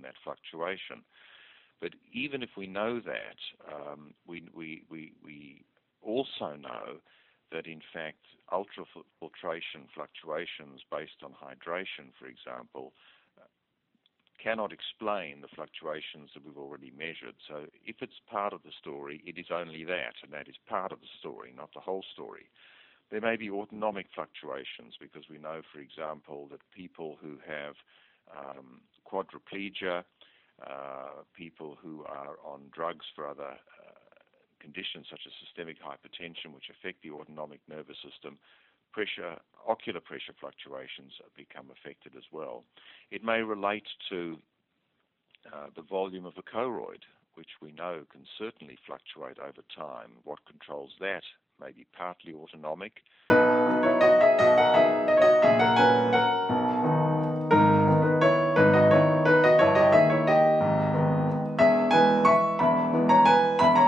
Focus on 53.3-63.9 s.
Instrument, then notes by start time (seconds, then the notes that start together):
grand piano
53.30 B1 B2 D#4 B4
53.65 F#3 B3 D#4
53.83 E4 C#5
54.01 F#4 D#5
54.21 G#4 E5
54.39 B1 B2 F#4 D#5
54.58 A#4 F#5
54.74 F#3 B3 D#4 G#4 E5
55.08 D#5
55.17 C#5
55.22 F#4 D#5
55.42 A#1 A#2 G#4 E5
55.59 A#4 F#5
55.76 F#3 C#4 B4 G#5
56.13 A#4 F#5
56.49 B1 B2
56.83 D#3 B3 D#4
57.51 G#1 G#2 D#4 A#4
57.87 D#3 B3 D#4
58.02 D#4 B4
58.21 E4 C#5
58.56 G#1 G#2 D#4 B4
58.74 F#4 D#5
58.91 D#3 B3 D#4 E4 C#5
59.25 D#4 B4
59.44 F#4 D#5
59.59 G1 G2 E4 C#5
59.75 G4 D#5
59.92 D#3 A#3 D#4 G#4 E5
60.10 E4 C#5
60.27 G4 D#5
60.60 G#1 G#2
60.93 D#3 G#3 B3
61.59 E1 E2 G#4 E5
61.91 E3 G#3 B3 B4 G#5
62.25 E5 C#6
62.59 E1 E2 E5 B5
62.93 E3 G#3 B3
63.09 C#5 A#5
63.25 B4 G#5
63.59 E1 E2 E5 B5
63.76 C#5 A#5